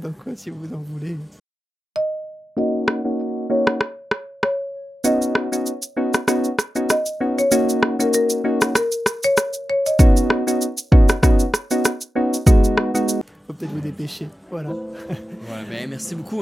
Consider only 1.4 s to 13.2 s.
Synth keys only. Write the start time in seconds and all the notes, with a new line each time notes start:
2.57 A#3 C#4 D#4 F#4
3.04 A#3 C#4 D#4 F#4
3.50 A#3 C#4 D#4 F#4
5.04 B3 C#4 D#4 F#4
5.52 B3 C#4 D#4 F#4
5.97 B3 C#4 D#4 F#4
6.28 B3 C#4 D#4 F#4
6.75 B3 C#4 D#4 F#4
7.20 B3 C#4 D#4 F#4
7.51 A#3 C#4 D#4 F#4
7.99 A#3 C#4 D#4 F#4
8.44 A#3 C#4 D#4 F#4
9.99 B3 C#4 D#4 F#4
10.47 B3 C#4 D#4 F#4
10.92 B3 C#4 D#4 F#4
11.23 B3 C#4 D#4 F#4
11.71 B3 C#4 D#4 F#4
12.15 B3 C#4 D#4 F#4
12.46 G#3 B3 D#4 F#4
12.94 G#3 B3 D#4 F#4